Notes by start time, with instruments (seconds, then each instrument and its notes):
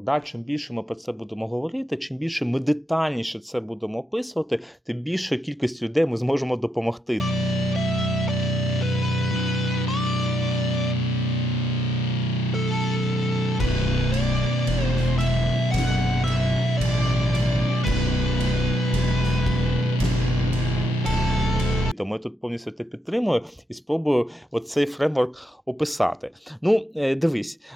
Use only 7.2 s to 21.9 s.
Already playing: distorted electric guitar B1 F#2 B2
7.21 lead electric guitar D5
7.76 lead electric guitar E5
8.29 lead electric guitar D5
8.82 lead electric guitar B4
9.32 distorted electric guitar B1 F#2 B2
9.88 lead electric guitar D5
12.54 lead electric guitar A4
13.60 fingered electric bass B0, distorted electric guitar B1 F#2 B2, lead electric guitar B4, kick, crash
14.12 lead electric guitar D5, crash
14.67 fingered electric bass E1, crash
14.84 lead electric guitar C5
14.97 snare
15.18 lead electric guitar E5, crash
15.71 fingered electric bass F#1, lead electric guitar F#5, crash
15.77 snare
16.24 lead electric guitar E5, crash
16.78 fingered electric bass A1, lead electric guitar D5, crash
17.35 crash
17.84 fingered electric bass B0, distorted electric guitar B1 F#2, lead electric guitar B4, kick, crash
17.89 distorted electric guitar B2
18.40 crash
18.93 fingered electric bass E1, crash
19.24 snare
19.46 kick, crash
20.00 fingered electric bass F#1, snare, crash
20.53 crash
21.06 fingered electric bass D1, lead electric guitar A4, crash
21.60 crash